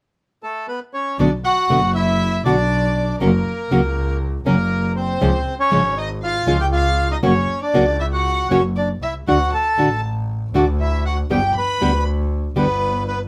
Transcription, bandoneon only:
0.43 A3 A4
0.68 B3 B4
0.94 C#4 C#5
1.19 D4 D5
1.44 F#4 F#5
1.95 E4 E5
2.45 D4 D5
3.21 A#3 A#4
4.46 A#3 A#4
4.96 C4 C5
5.59 C#4 C#5
5.97 D#4 D#5
6.23 F4 F5
6.60 G4 G5
6.72 F4 F5
7.11 D#4 D#5
7.24 C#4 C#5
7.62 D4 D5
7.99 E4 E5
8.13 F#4 F#5
8.51 C#4 C#5
8.77 D4 D5
9.02 E4 E5
9.28 F#4 F#5
9.54 A4 A5
10.55 D4 D5
10.81 E4 E5
11.05 F#4 F#5
11.31 G4 G5
11.58 B4 B5
12.57 B3 B4
13.08 B3 B4

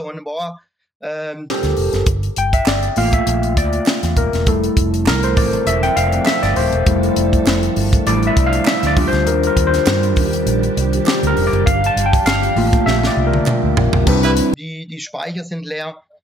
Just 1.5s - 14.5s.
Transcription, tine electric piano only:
Already playing: G3 D4 F4 G4 A4 A#4 C5
2.38 G5
2.54 E5
2.68 D5
2.97 A3 A#3 F4 F5
3.14 E5
3.58 D5
4.17 A#4
4.47 G3 A3 E4 A4
5.08 A#4
5.24 C5
5.37 D5
5.67 E5
5.83 G5
5.96 F5
6.26 E5
6.43 D5
6.57 C5
6.87 G3 A3 E4
8.06 G3 A3 E4 D5
8.27 E5
8.46 F5
8.67 E5
8.87 D5
8.96 G3 D4 F4
9.08 C5
9.27 A#4
9.47 A#4
9.67 C5
11.07 G4
11.27 A#4
11.47 D5
11.66 F5
11.86 A5
12.06 G5
12.26 F5
12.56 A3 A#3 F4
12.86 E5
13.07 D5
13.27 A#4
14.06 G3 C4 D4 D#4 B4
14.14 E4

